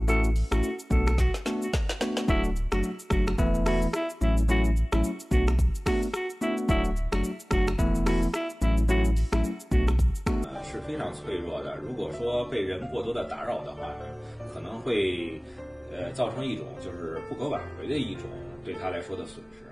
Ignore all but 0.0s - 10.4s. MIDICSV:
0, 0, Header, 1, 5, 480
1, 0, Start_track
1, 0, Key_signature, 2, "minor"
1, 0, Tempo, 550459
1, 72, Time_signature, 4, 2, 24, 8
1, 9107, End_track
2, 0, Start_track
2, 0, Title_t, "Alto saxophone"
2, 0, Program_c, 0, 65
2, 80, Note_on_c, 0, 69, 110
2, 195, Note_off_c, 0, 69, 0
2, 460, Note_on_c, 0, 66, 76
2, 660, Note_off_c, 0, 66, 0
2, 805, Note_on_c, 0, 69, 78
2, 1003, Note_off_c, 0, 69, 0
2, 1046, Note_on_c, 0, 66, 81
2, 1158, Note_off_c, 0, 66, 0
2, 1423, Note_on_c, 0, 66, 70
2, 1504, Note_off_c, 0, 66, 0
2, 2006, Note_on_c, 0, 64, 114
2, 2118, Note_off_c, 0, 64, 0
2, 2383, Note_on_c, 0, 66, 77
2, 2463, Note_off_c, 0, 66, 0
2, 2723, Note_on_c, 0, 66, 78
2, 2836, Note_off_c, 0, 66, 0
2, 3204, Note_on_c, 0, 66, 83
2, 3317, Note_off_c, 0, 66, 0
2, 3444, Note_on_c, 0, 64, 88
2, 3557, Note_off_c, 0, 64, 0
2, 3685, Note_on_c, 0, 64, 84
2, 3798, Note_off_c, 0, 64, 0
2, 3926, Note_on_c, 0, 66, 109
2, 4038, Note_off_c, 0, 66, 0
2, 4304, Note_on_c, 0, 64, 75
2, 4384, Note_off_c, 0, 64, 0
2, 4646, Note_on_c, 0, 66, 87
2, 4758, Note_off_c, 0, 66, 0
2, 5123, Note_on_c, 0, 66, 80
2, 5237, Note_off_c, 0, 66, 0
2, 5365, Note_on_c, 0, 66, 80
2, 5478, Note_off_c, 0, 66, 0
2, 5603, Note_on_c, 0, 64, 79
2, 5717, Note_off_c, 0, 64, 0
2, 5843, Note_on_c, 0, 64, 120
2, 5956, Note_off_c, 0, 64, 0
2, 6222, Note_on_c, 0, 66, 82
2, 6303, Note_off_c, 0, 66, 0
2, 6565, Note_on_c, 0, 66, 93
2, 6678, Note_off_c, 0, 66, 0
2, 7044, Note_on_c, 0, 66, 87
2, 7157, Note_off_c, 0, 66, 0
2, 7283, Note_on_c, 0, 64, 92
2, 7397, Note_off_c, 0, 64, 0
2, 7525, Note_on_c, 0, 64, 83
2, 7638, Note_off_c, 0, 64, 0
2, 7762, Note_on_c, 0, 66, 102
2, 7876, Note_off_c, 0, 66, 0
2, 8143, Note_on_c, 0, 64, 74
2, 8223, Note_off_c, 0, 64, 0
2, 8483, Note_on_c, 0, 66, 86
2, 8597, Note_off_c, 0, 66, 0
2, 9107, End_track
3, 0, Start_track
3, 0, Title_t, "Tine electric piano"
3, 0, Program_c, 1, 4
3, 68, Note_on_c, 1, 57, 92
3, 71, Note_on_c, 1, 61, 84
3, 72, Note_on_c, 1, 64, 85
3, 74, Note_on_c, 1, 66, 100
3, 247, Note_off_c, 1, 57, 0
3, 248, Note_off_c, 1, 61, 0
3, 249, Note_off_c, 1, 64, 0
3, 250, Note_off_c, 1, 66, 0
3, 448, Note_on_c, 1, 57, 76
3, 449, Note_on_c, 1, 61, 74
3, 451, Note_on_c, 1, 64, 72
3, 453, Note_on_c, 1, 66, 85
3, 602, Note_off_c, 1, 57, 0
3, 603, Note_off_c, 1, 61, 0
3, 604, Note_off_c, 1, 64, 0
3, 605, Note_off_c, 1, 66, 0
3, 789, Note_on_c, 1, 57, 76
3, 791, Note_on_c, 1, 59, 71
3, 793, Note_on_c, 1, 62, 70
3, 794, Note_on_c, 1, 66, 83
3, 967, Note_off_c, 1, 57, 0
3, 968, Note_off_c, 1, 59, 0
3, 969, Note_off_c, 1, 62, 0
3, 970, Note_off_c, 1, 66, 0
3, 1270, Note_on_c, 1, 57, 80
3, 1272, Note_on_c, 1, 59, 70
3, 1274, Note_on_c, 1, 62, 75
3, 1275, Note_on_c, 1, 66, 90
3, 1448, Note_off_c, 1, 57, 0
3, 1449, Note_off_c, 1, 59, 0
3, 1450, Note_off_c, 1, 62, 0
3, 1450, Note_off_c, 1, 66, 0
3, 1751, Note_on_c, 1, 57, 81
3, 1752, Note_on_c, 1, 59, 75
3, 1754, Note_on_c, 1, 62, 77
3, 1756, Note_on_c, 1, 66, 89
3, 1975, Note_off_c, 1, 57, 0
3, 1976, Note_off_c, 1, 59, 0
3, 1977, Note_off_c, 1, 62, 0
3, 1978, Note_off_c, 1, 66, 0
3, 1991, Note_on_c, 1, 54, 89
3, 1993, Note_on_c, 1, 57, 83
3, 1995, Note_on_c, 1, 62, 85
3, 1996, Note_on_c, 1, 66, 106
3, 2168, Note_off_c, 1, 54, 0
3, 2169, Note_off_c, 1, 57, 0
3, 2170, Note_off_c, 1, 62, 0
3, 2171, Note_off_c, 1, 66, 0
3, 2372, Note_on_c, 1, 54, 77
3, 2373, Note_on_c, 1, 57, 70
3, 2375, Note_on_c, 1, 62, 68
3, 2377, Note_on_c, 1, 66, 87
3, 2524, Note_off_c, 1, 54, 0
3, 2525, Note_off_c, 1, 57, 0
3, 2526, Note_off_c, 1, 62, 0
3, 2526, Note_off_c, 1, 66, 0
3, 2711, Note_on_c, 1, 54, 75
3, 2713, Note_on_c, 1, 57, 68
3, 2714, Note_on_c, 1, 62, 69
3, 2716, Note_on_c, 1, 66, 88
3, 2888, Note_off_c, 1, 54, 0
3, 2889, Note_off_c, 1, 57, 0
3, 2890, Note_off_c, 1, 62, 0
3, 2891, Note_off_c, 1, 66, 0
3, 2952, Note_on_c, 1, 52, 103
3, 2953, Note_on_c, 1, 57, 90
3, 2955, Note_on_c, 1, 59, 91
3, 2957, Note_on_c, 1, 64, 108
3, 3176, Note_off_c, 1, 52, 0
3, 3176, Note_off_c, 1, 57, 0
3, 3177, Note_off_c, 1, 59, 0
3, 3178, Note_off_c, 1, 64, 0
3, 3191, Note_on_c, 1, 52, 81
3, 3192, Note_on_c, 1, 57, 76
3, 3194, Note_on_c, 1, 59, 74
3, 3196, Note_on_c, 1, 64, 90
3, 3368, Note_off_c, 1, 52, 0
3, 3369, Note_off_c, 1, 57, 0
3, 3370, Note_off_c, 1, 59, 0
3, 3371, Note_off_c, 1, 64, 0
3, 3670, Note_on_c, 1, 54, 79
3, 3672, Note_on_c, 1, 57, 73
3, 3674, Note_on_c, 1, 61, 75
3, 3676, Note_on_c, 1, 64, 85
3, 3848, Note_off_c, 1, 54, 0
3, 3849, Note_off_c, 1, 57, 0
3, 3850, Note_off_c, 1, 61, 0
3, 3851, Note_off_c, 1, 64, 0
3, 3913, Note_on_c, 1, 54, 92
3, 3914, Note_on_c, 1, 57, 88
3, 3915, Note_on_c, 1, 61, 85
3, 3918, Note_on_c, 1, 64, 101
3, 4089, Note_off_c, 1, 54, 0
3, 4090, Note_off_c, 1, 57, 0
3, 4090, Note_off_c, 1, 61, 0
3, 4092, Note_off_c, 1, 64, 0
3, 4292, Note_on_c, 1, 54, 79
3, 4293, Note_on_c, 1, 57, 70
3, 4294, Note_on_c, 1, 61, 72
3, 4297, Note_on_c, 1, 64, 86
3, 4444, Note_off_c, 1, 54, 0
3, 4445, Note_off_c, 1, 57, 0
3, 4445, Note_off_c, 1, 61, 0
3, 4447, Note_off_c, 1, 64, 0
3, 4632, Note_on_c, 1, 57, 74
3, 4633, Note_on_c, 1, 59, 70
3, 4635, Note_on_c, 1, 62, 74
3, 4637, Note_on_c, 1, 66, 85
3, 4809, Note_off_c, 1, 57, 0
3, 4809, Note_off_c, 1, 59, 0
3, 4810, Note_off_c, 1, 62, 0
3, 4811, Note_off_c, 1, 66, 0
3, 5110, Note_on_c, 1, 57, 83
3, 5112, Note_on_c, 1, 59, 77
3, 5113, Note_on_c, 1, 62, 76
3, 5115, Note_on_c, 1, 66, 89
3, 5288, Note_off_c, 1, 57, 0
3, 5289, Note_off_c, 1, 59, 0
3, 5289, Note_off_c, 1, 62, 0
3, 5290, Note_off_c, 1, 66, 0
3, 5590, Note_on_c, 1, 57, 81
3, 5591, Note_on_c, 1, 59, 75
3, 5593, Note_on_c, 1, 62, 76
3, 5595, Note_on_c, 1, 66, 93
3, 5815, Note_off_c, 1, 57, 0
3, 5815, Note_off_c, 1, 59, 0
3, 5816, Note_off_c, 1, 62, 0
3, 5817, Note_off_c, 1, 66, 0
3, 5830, Note_on_c, 1, 54, 93
3, 5832, Note_on_c, 1, 57, 83
3, 5833, Note_on_c, 1, 62, 83
3, 5835, Note_on_c, 1, 66, 102
3, 6008, Note_off_c, 1, 54, 0
3, 6009, Note_off_c, 1, 57, 0
3, 6009, Note_off_c, 1, 62, 0
3, 6010, Note_off_c, 1, 66, 0
3, 6210, Note_on_c, 1, 54, 76
3, 6212, Note_on_c, 1, 57, 71
3, 6213, Note_on_c, 1, 62, 70
3, 6215, Note_on_c, 1, 66, 84
3, 6363, Note_off_c, 1, 54, 0
3, 6364, Note_off_c, 1, 57, 0
3, 6365, Note_off_c, 1, 62, 0
3, 6366, Note_off_c, 1, 66, 0
3, 6548, Note_on_c, 1, 54, 77
3, 6551, Note_on_c, 1, 57, 68
3, 6552, Note_on_c, 1, 62, 71
3, 6554, Note_on_c, 1, 66, 85
3, 6727, Note_off_c, 1, 54, 0
3, 6728, Note_off_c, 1, 57, 0
3, 6729, Note_off_c, 1, 62, 0
3, 6729, Note_off_c, 1, 66, 0
3, 6788, Note_on_c, 1, 52, 97
3, 6790, Note_on_c, 1, 57, 93
3, 6792, Note_on_c, 1, 59, 89
3, 6793, Note_on_c, 1, 64, 109
3, 7014, Note_off_c, 1, 52, 0
3, 7015, Note_off_c, 1, 57, 0
3, 7016, Note_off_c, 1, 59, 0
3, 7016, Note_off_c, 1, 64, 0
3, 7030, Note_on_c, 1, 52, 84
3, 7032, Note_on_c, 1, 57, 73
3, 7032, Note_on_c, 1, 59, 76
3, 7035, Note_on_c, 1, 64, 91
3, 7208, Note_off_c, 1, 52, 0
3, 7209, Note_off_c, 1, 57, 0
3, 7209, Note_off_c, 1, 59, 0
3, 7210, Note_off_c, 1, 64, 0
3, 7512, Note_on_c, 1, 54, 82
3, 7512, Note_on_c, 1, 57, 78
3, 7514, Note_on_c, 1, 61, 75
3, 7516, Note_on_c, 1, 64, 90
3, 7689, Note_off_c, 1, 54, 0
3, 7689, Note_off_c, 1, 57, 0
3, 7690, Note_off_c, 1, 61, 0
3, 7691, Note_off_c, 1, 64, 0
3, 7751, Note_on_c, 1, 54, 95
3, 7752, Note_on_c, 1, 57, 83
3, 7753, Note_on_c, 1, 61, 81
3, 7755, Note_on_c, 1, 64, 103
3, 7928, Note_off_c, 1, 54, 0
3, 7928, Note_off_c, 1, 57, 0
3, 7929, Note_off_c, 1, 61, 0
3, 7930, Note_off_c, 1, 64, 0
3, 8129, Note_on_c, 1, 54, 81
3, 8131, Note_on_c, 1, 57, 72
3, 8133, Note_on_c, 1, 61, 71
3, 8135, Note_on_c, 1, 64, 83
3, 8283, Note_off_c, 1, 54, 0
3, 8283, Note_off_c, 1, 57, 0
3, 8285, Note_off_c, 1, 61, 0
3, 8286, Note_off_c, 1, 64, 0
3, 8471, Note_on_c, 1, 57, 78
3, 8473, Note_on_c, 1, 59, 71
3, 8474, Note_on_c, 1, 62, 71
3, 8476, Note_on_c, 1, 66, 85
3, 8648, Note_off_c, 1, 57, 0
3, 8649, Note_off_c, 1, 59, 0
3, 8650, Note_off_c, 1, 62, 0
3, 8651, Note_off_c, 1, 66, 0
3, 8953, Note_on_c, 1, 57, 79
3, 8954, Note_on_c, 1, 59, 70
3, 8955, Note_on_c, 1, 62, 74
3, 8957, Note_on_c, 1, 66, 88
3, 9107, Note_off_c, 1, 57, 0
3, 9107, Note_off_c, 1, 59, 0
3, 9107, Note_off_c, 1, 62, 0
3, 9107, Note_off_c, 1, 66, 0
3, 9107, End_track
4, 0, Start_track
4, 0, Title_t, "Sub bass"
4, 0, Program_c, 2, 38
4, 0, Note_on_c, 2, 33, 105
4, 374, Note_off_c, 2, 33, 0
4, 450, Note_on_c, 2, 33, 92
4, 539, Note_off_c, 2, 33, 0
4, 792, Note_on_c, 2, 35, 98
4, 1125, Note_off_c, 2, 35, 0
4, 1992, Note_on_c, 2, 26, 110
4, 2325, Note_off_c, 2, 26, 0
4, 2371, Note_on_c, 2, 30, 81
4, 2460, Note_off_c, 2, 30, 0
4, 2712, Note_on_c, 2, 30, 95
4, 2923, Note_off_c, 2, 30, 0
4, 2951, Note_on_c, 2, 28, 99
4, 3373, Note_off_c, 2, 28, 0
4, 3673, Note_on_c, 2, 33, 103
4, 4216, Note_off_c, 2, 33, 0
4, 4292, Note_on_c, 2, 33, 94
4, 4380, Note_off_c, 2, 33, 0
4, 4633, Note_on_c, 2, 35, 100
4, 4965, Note_off_c, 2, 35, 0
4, 5832, Note_on_c, 2, 26, 113
4, 6165, Note_off_c, 2, 26, 0
4, 6211, Note_on_c, 2, 30, 85
4, 6300, Note_off_c, 2, 30, 0
4, 6552, Note_on_c, 2, 30, 93
4, 6763, Note_off_c, 2, 30, 0
4, 6791, Note_on_c, 2, 28, 102
4, 7213, Note_off_c, 2, 28, 0
4, 7512, Note_on_c, 2, 33, 105
4, 8055, Note_off_c, 2, 33, 0
4, 8131, Note_on_c, 2, 33, 95
4, 8220, Note_off_c, 2, 33, 0
4, 8472, Note_on_c, 2, 35, 106
4, 8805, Note_off_c, 2, 35, 0
4, 9107, End_track
5, 0, Start_track
5, 0, Title_t, "Drums"
5, 72, Note_on_c, 9, 82, 66
5, 159, Note_off_c, 9, 82, 0
5, 209, Note_on_c, 9, 82, 54
5, 296, Note_off_c, 9, 82, 0
5, 313, Note_on_c, 9, 46, 45
5, 313, Note_on_c, 9, 82, 44
5, 400, Note_off_c, 9, 46, 0
5, 400, Note_off_c, 9, 82, 0
5, 452, Note_on_c, 9, 37, 100
5, 452, Note_on_c, 9, 82, 53
5, 455, Note_on_c, 9, 26, 81
5, 539, Note_off_c, 9, 37, 0
5, 539, Note_off_c, 9, 82, 0
5, 543, Note_off_c, 9, 26, 0
5, 552, Note_on_c, 9, 82, 78
5, 639, Note_off_c, 9, 82, 0
5, 691, Note_on_c, 9, 82, 62
5, 778, Note_off_c, 9, 82, 0
5, 792, Note_on_c, 9, 36, 102
5, 793, Note_on_c, 9, 82, 60
5, 879, Note_off_c, 9, 36, 0
5, 880, Note_off_c, 9, 82, 0
5, 932, Note_on_c, 9, 82, 50
5, 936, Note_on_c, 9, 37, 87
5, 939, Note_on_c, 9, 26, 72
5, 1019, Note_off_c, 9, 82, 0
5, 1023, Note_off_c, 9, 37, 0
5, 1027, Note_off_c, 9, 26, 0
5, 1031, Note_on_c, 9, 36, 98
5, 1032, Note_on_c, 9, 38, 56
5, 1033, Note_on_c, 9, 82, 85
5, 1118, Note_off_c, 9, 36, 0
5, 1119, Note_off_c, 9, 38, 0
5, 1121, Note_off_c, 9, 82, 0
5, 1171, Note_on_c, 9, 38, 55
5, 1173, Note_on_c, 9, 82, 55
5, 1259, Note_off_c, 9, 38, 0
5, 1260, Note_off_c, 9, 82, 0
5, 1273, Note_on_c, 9, 38, 73
5, 1274, Note_on_c, 9, 82, 63
5, 1360, Note_off_c, 9, 38, 0
5, 1361, Note_off_c, 9, 82, 0
5, 1413, Note_on_c, 9, 82, 55
5, 1501, Note_off_c, 9, 82, 0
5, 1512, Note_on_c, 9, 36, 102
5, 1513, Note_on_c, 9, 38, 89
5, 1514, Note_on_c, 9, 82, 71
5, 1600, Note_off_c, 9, 36, 0
5, 1600, Note_off_c, 9, 38, 0
5, 1602, Note_off_c, 9, 82, 0
5, 1651, Note_on_c, 9, 38, 77
5, 1651, Note_on_c, 9, 82, 54
5, 1739, Note_off_c, 9, 38, 0
5, 1739, Note_off_c, 9, 82, 0
5, 1752, Note_on_c, 9, 38, 101
5, 1754, Note_on_c, 9, 82, 56
5, 1839, Note_off_c, 9, 38, 0
5, 1841, Note_off_c, 9, 82, 0
5, 1891, Note_on_c, 9, 38, 93
5, 1893, Note_on_c, 9, 82, 55
5, 1978, Note_off_c, 9, 38, 0
5, 1980, Note_off_c, 9, 82, 0
5, 1991, Note_on_c, 9, 82, 64
5, 1992, Note_on_c, 9, 36, 115
5, 2079, Note_off_c, 9, 36, 0
5, 2079, Note_off_c, 9, 82, 0
5, 2128, Note_on_c, 9, 82, 54
5, 2215, Note_off_c, 9, 82, 0
5, 2233, Note_on_c, 9, 82, 46
5, 2321, Note_off_c, 9, 82, 0
5, 2371, Note_on_c, 9, 37, 102
5, 2372, Note_on_c, 9, 82, 51
5, 2375, Note_on_c, 9, 26, 80
5, 2459, Note_off_c, 9, 37, 0
5, 2459, Note_off_c, 9, 82, 0
5, 2462, Note_off_c, 9, 26, 0
5, 2471, Note_on_c, 9, 82, 78
5, 2558, Note_off_c, 9, 82, 0
5, 2611, Note_on_c, 9, 82, 61
5, 2698, Note_off_c, 9, 82, 0
5, 2706, Note_on_c, 9, 37, 102
5, 2709, Note_on_c, 9, 26, 80
5, 2712, Note_on_c, 9, 36, 103
5, 2713, Note_on_c, 9, 82, 63
5, 2793, Note_off_c, 9, 37, 0
5, 2796, Note_off_c, 9, 26, 0
5, 2799, Note_off_c, 9, 36, 0
5, 2800, Note_off_c, 9, 82, 0
5, 2853, Note_on_c, 9, 82, 49
5, 2857, Note_on_c, 9, 37, 90
5, 2860, Note_on_c, 9, 26, 67
5, 2940, Note_off_c, 9, 82, 0
5, 2944, Note_off_c, 9, 37, 0
5, 2947, Note_off_c, 9, 26, 0
5, 2951, Note_on_c, 9, 36, 96
5, 2953, Note_on_c, 9, 82, 81
5, 3038, Note_off_c, 9, 36, 0
5, 3040, Note_off_c, 9, 82, 0
5, 3092, Note_on_c, 9, 82, 58
5, 3179, Note_off_c, 9, 82, 0
5, 3193, Note_on_c, 9, 37, 98
5, 3193, Note_on_c, 9, 46, 61
5, 3193, Note_on_c, 9, 82, 62
5, 3196, Note_on_c, 9, 26, 79
5, 3280, Note_off_c, 9, 37, 0
5, 3280, Note_off_c, 9, 46, 0
5, 3280, Note_off_c, 9, 82, 0
5, 3283, Note_off_c, 9, 26, 0
5, 3331, Note_on_c, 9, 82, 58
5, 3418, Note_off_c, 9, 82, 0
5, 3430, Note_on_c, 9, 37, 97
5, 3433, Note_on_c, 9, 26, 74
5, 3433, Note_on_c, 9, 82, 74
5, 3517, Note_off_c, 9, 37, 0
5, 3521, Note_off_c, 9, 26, 0
5, 3521, Note_off_c, 9, 82, 0
5, 3571, Note_on_c, 9, 82, 52
5, 3658, Note_off_c, 9, 82, 0
5, 3673, Note_on_c, 9, 82, 54
5, 3760, Note_off_c, 9, 82, 0
5, 3813, Note_on_c, 9, 82, 55
5, 3900, Note_off_c, 9, 82, 0
5, 3912, Note_on_c, 9, 82, 67
5, 4000, Note_off_c, 9, 82, 0
5, 4050, Note_on_c, 9, 82, 57
5, 4137, Note_off_c, 9, 82, 0
5, 4154, Note_on_c, 9, 82, 44
5, 4242, Note_off_c, 9, 82, 0
5, 4293, Note_on_c, 9, 37, 103
5, 4293, Note_on_c, 9, 82, 53
5, 4297, Note_on_c, 9, 26, 81
5, 4380, Note_off_c, 9, 37, 0
5, 4380, Note_off_c, 9, 82, 0
5, 4384, Note_off_c, 9, 26, 0
5, 4393, Note_on_c, 9, 82, 82
5, 4480, Note_off_c, 9, 82, 0
5, 4532, Note_on_c, 9, 82, 63
5, 4619, Note_off_c, 9, 82, 0
5, 4633, Note_on_c, 9, 36, 101
5, 4634, Note_on_c, 9, 82, 64
5, 4720, Note_off_c, 9, 36, 0
5, 4721, Note_off_c, 9, 82, 0
5, 4773, Note_on_c, 9, 82, 50
5, 4777, Note_on_c, 9, 37, 86
5, 4780, Note_on_c, 9, 26, 73
5, 4860, Note_off_c, 9, 82, 0
5, 4864, Note_off_c, 9, 37, 0
5, 4868, Note_off_c, 9, 26, 0
5, 4872, Note_on_c, 9, 36, 93
5, 4874, Note_on_c, 9, 82, 85
5, 4959, Note_off_c, 9, 36, 0
5, 4961, Note_off_c, 9, 82, 0
5, 5014, Note_on_c, 9, 82, 57
5, 5101, Note_off_c, 9, 82, 0
5, 5111, Note_on_c, 9, 36, 89
5, 5113, Note_on_c, 9, 37, 102
5, 5113, Note_on_c, 9, 46, 59
5, 5113, Note_on_c, 9, 82, 61
5, 5117, Note_on_c, 9, 26, 80
5, 5198, Note_off_c, 9, 36, 0
5, 5200, Note_off_c, 9, 37, 0
5, 5200, Note_off_c, 9, 46, 0
5, 5200, Note_off_c, 9, 82, 0
5, 5204, Note_off_c, 9, 26, 0
5, 5252, Note_on_c, 9, 82, 57
5, 5339, Note_off_c, 9, 82, 0
5, 5350, Note_on_c, 9, 37, 90
5, 5353, Note_on_c, 9, 26, 71
5, 5353, Note_on_c, 9, 82, 74
5, 5437, Note_off_c, 9, 37, 0
5, 5440, Note_off_c, 9, 26, 0
5, 5440, Note_off_c, 9, 82, 0
5, 5491, Note_on_c, 9, 82, 56
5, 5579, Note_off_c, 9, 82, 0
5, 5594, Note_on_c, 9, 82, 56
5, 5681, Note_off_c, 9, 82, 0
5, 5733, Note_on_c, 9, 82, 53
5, 5821, Note_off_c, 9, 82, 0
5, 5832, Note_on_c, 9, 36, 116
5, 5832, Note_on_c, 9, 82, 67
5, 5919, Note_off_c, 9, 36, 0
5, 5919, Note_off_c, 9, 82, 0
5, 5968, Note_on_c, 9, 82, 53
5, 6055, Note_off_c, 9, 82, 0
5, 6072, Note_on_c, 9, 82, 42
5, 6160, Note_off_c, 9, 82, 0
5, 6212, Note_on_c, 9, 37, 103
5, 6212, Note_on_c, 9, 82, 53
5, 6215, Note_on_c, 9, 26, 81
5, 6299, Note_off_c, 9, 37, 0
5, 6299, Note_off_c, 9, 82, 0
5, 6302, Note_off_c, 9, 26, 0
5, 6312, Note_on_c, 9, 82, 78
5, 6400, Note_off_c, 9, 82, 0
5, 6451, Note_on_c, 9, 82, 61
5, 6539, Note_off_c, 9, 82, 0
5, 6546, Note_on_c, 9, 37, 106
5, 6549, Note_on_c, 9, 26, 85
5, 6552, Note_on_c, 9, 36, 102
5, 6553, Note_on_c, 9, 82, 61
5, 6633, Note_off_c, 9, 37, 0
5, 6636, Note_off_c, 9, 26, 0
5, 6639, Note_off_c, 9, 36, 0
5, 6640, Note_off_c, 9, 82, 0
5, 6691, Note_on_c, 9, 82, 49
5, 6695, Note_on_c, 9, 37, 88
5, 6699, Note_on_c, 9, 26, 74
5, 6778, Note_off_c, 9, 82, 0
5, 6782, Note_off_c, 9, 37, 0
5, 6786, Note_off_c, 9, 26, 0
5, 6791, Note_on_c, 9, 36, 95
5, 6793, Note_on_c, 9, 82, 88
5, 6878, Note_off_c, 9, 36, 0
5, 6881, Note_off_c, 9, 82, 0
5, 6932, Note_on_c, 9, 82, 55
5, 7019, Note_off_c, 9, 82, 0
5, 7032, Note_on_c, 9, 37, 96
5, 7032, Note_on_c, 9, 46, 61
5, 7032, Note_on_c, 9, 82, 63
5, 7035, Note_on_c, 9, 26, 80
5, 7119, Note_off_c, 9, 37, 0
5, 7119, Note_off_c, 9, 46, 0
5, 7119, Note_off_c, 9, 82, 0
5, 7122, Note_off_c, 9, 26, 0
5, 7171, Note_on_c, 9, 82, 56
5, 7258, Note_off_c, 9, 82, 0
5, 7269, Note_on_c, 9, 37, 92
5, 7273, Note_on_c, 9, 26, 72
5, 7273, Note_on_c, 9, 82, 73
5, 7356, Note_off_c, 9, 37, 0
5, 7360, Note_off_c, 9, 26, 0
5, 7360, Note_off_c, 9, 82, 0
5, 7410, Note_on_c, 9, 82, 55
5, 7497, Note_off_c, 9, 82, 0
5, 7512, Note_on_c, 9, 82, 57
5, 7600, Note_off_c, 9, 82, 0
5, 7653, Note_on_c, 9, 82, 53
5, 7740, Note_off_c, 9, 82, 0
5, 7750, Note_on_c, 9, 82, 70
5, 7838, Note_off_c, 9, 82, 0
5, 7889, Note_on_c, 9, 82, 53
5, 7976, Note_off_c, 9, 82, 0
5, 7994, Note_on_c, 9, 46, 46
5, 7994, Note_on_c, 9, 82, 44
5, 8081, Note_off_c, 9, 46, 0
5, 8081, Note_off_c, 9, 82, 0
5, 8132, Note_on_c, 9, 37, 102
5, 8132, Note_on_c, 9, 82, 53
5, 8136, Note_on_c, 9, 26, 81
5, 8220, Note_off_c, 9, 37, 0
5, 8220, Note_off_c, 9, 82, 0
5, 8223, Note_off_c, 9, 26, 0
5, 8233, Note_on_c, 9, 82, 76
5, 8320, Note_off_c, 9, 82, 0
5, 8372, Note_on_c, 9, 82, 59
5, 8459, Note_off_c, 9, 82, 0
5, 8472, Note_on_c, 9, 36, 101
5, 8474, Note_on_c, 9, 82, 61
5, 8559, Note_off_c, 9, 36, 0
5, 8561, Note_off_c, 9, 82, 0
5, 8612, Note_on_c, 9, 82, 52
5, 8616, Note_on_c, 9, 37, 87
5, 8620, Note_on_c, 9, 26, 68
5, 8700, Note_off_c, 9, 82, 0
5, 8704, Note_off_c, 9, 37, 0
5, 8707, Note_off_c, 9, 26, 0
5, 8711, Note_on_c, 9, 36, 96
5, 8712, Note_on_c, 9, 82, 87
5, 8798, Note_off_c, 9, 36, 0
5, 8800, Note_off_c, 9, 82, 0
5, 8853, Note_on_c, 9, 82, 58
5, 8940, Note_off_c, 9, 82, 0
5, 8950, Note_on_c, 9, 36, 88
5, 8952, Note_on_c, 9, 37, 98
5, 8952, Note_on_c, 9, 82, 60
5, 8956, Note_on_c, 9, 26, 78
5, 9037, Note_off_c, 9, 36, 0
5, 9039, Note_off_c, 9, 37, 0
5, 9039, Note_off_c, 9, 82, 0
5, 9043, Note_off_c, 9, 26, 0
5, 9107, End_track
0, 0, End_of_file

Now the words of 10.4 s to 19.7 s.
是非常脆弱的。如果说被人过多的打扰的话呢，可能会，呃，造成一种就是不可挽回的一种对他来说的损失。